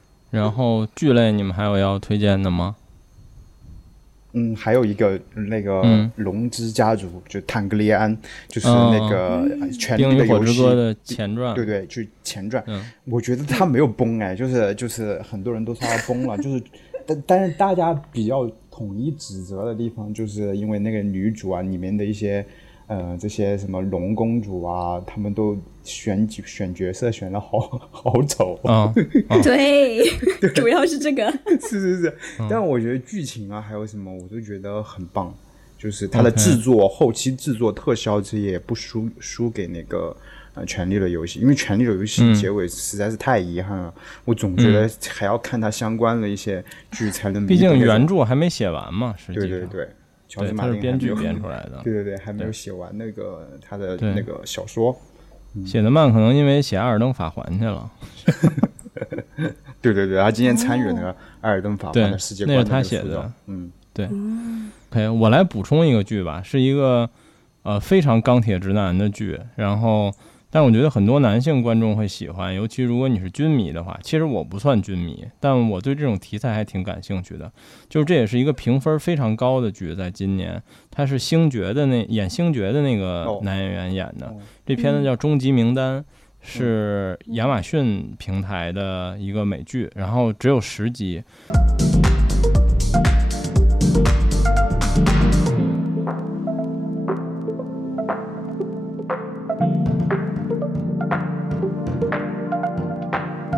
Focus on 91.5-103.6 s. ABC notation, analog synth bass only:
X:1
M:4/4
L:1/16
Q:"Swing 16ths" 1/4=119
K:Aphr
V:1 name="Analog synth bass" clef=bass
G,,, z2 G,,,3 G,,,3 D,,,3 G,,, z3 | G,,, z2 G,,,3 G,,,3 D,,,3 G,,,3 z | z16 | z16 |
z16 | z16 |]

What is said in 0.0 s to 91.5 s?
然后剧类你们还有要推荐的吗？嗯，还有一个那个《龙之家族》，就坦格利安，就是那个《权力的游戏》的前传，对对，就前传。我觉得他没有崩哎，就是就是很多人都说他崩了， 就是但但是大家比较统一指责的地方，就是因为那个女主啊里面的一些。呃，这些什么龙公主啊，他们都选选角色选的好好丑啊！对，主要是这个。是是是，但我觉得剧情啊，还有什么，我都觉得很棒。就是它的制作、后期制作、特效这些也不输输给那个呃《权力的游戏》，因为《权力的游戏》结尾实在是太遗憾了。我总觉得还要看它相关的一些剧才能。毕竟原著还没写完嘛，实际上。对对对。乔治马丁编剧编出来的， 对对对，还没有写完那个他的那个小说，写的慢，可能因为写《艾尔登法环》去了。对对对，他今天参与那个《艾尔登法环》的世界观，那是他写的。嗯，对。OK，我来补充一个剧吧，是一个 呃非常钢铁直男的剧，然后。但我觉得很多男性观众会喜欢，尤其如果你是军迷的话。其实我不算军迷，但我对这种题材还挺感兴趣的。就是这也是一个评分非常高的剧，在今年，他是星爵的那演星爵的那个男演员演的。这片子叫《终极名单》，是亚马逊平台的一个美剧，然后只有十集。